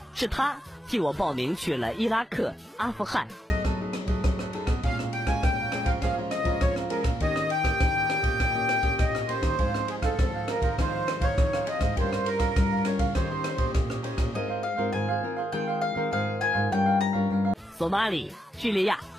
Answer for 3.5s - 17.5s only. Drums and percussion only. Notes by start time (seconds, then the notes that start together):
3.65 kick, cross-stick, ride
3.93 cross-stick, ride
4.07 kick, ride
4.24 kick, cross-stick, ride
4.39 cross-stick
4.53 ride
4.67 kick, cross-stick, ride
4.83 kick, ride
4.99 cross-stick
5.13 ride
5.27 kick, cross-stick, ride
5.43 kick, cross-stick, ride
5.72 cross-stick, ride
5.86 kick, ride
6.02 kick, cross-stick, ride
6.31 cross-stick, ride
6.45 kick, ride
6.61 kick, cross-stick, ride
6.76 cross-stick
6.90 ride
7.04 kick, cross-stick, ride
7.20 kick, ride
7.36 cross-stick
7.50 ride
7.64 kick, cross-stick, ride
7.80 kick, cross-stick, ride
8.10 cross-stick, ride
8.24 kick, ride
8.40 kick, cross-stick, ride
8.69 cross-stick, ride
8.83 kick, ride
8.99 kick, cross-stick, ride
9.15 cross-stick
9.29 ride
9.43 kick, cross-stick, ride
9.59 kick, ride
9.74 cross-stick
9.88 ride
10.02 kick, cross-stick, ride
10.19 kick, cross-stick, ride
10.48 cross-stick, ride
10.62 kick, ride
10.78 kick, cross-stick, ride
11.08 cross-stick, ride
11.21 kick, ride
11.38 kick, cross-stick, ride
11.53 cross-stick
11.67 ride
11.81 kick, cross-stick, ride
11.97 kick, ride
12.13 cross-stick
12.26 ride
12.40 kick, cross-stick, ride
12.56 kick, cross-stick, ride
12.85 cross-stick, ride
12.99 kick, ride
13.15 kick, cross-stick, ride
13.44 cross-stick, ride
13.58 kick, ride
13.74 kick, cross-stick, ride
13.90 cross-stick
14.04 ride
14.18 kick, cross-stick, ride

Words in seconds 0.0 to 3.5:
是她替我报名去了伊拉克、阿富汗、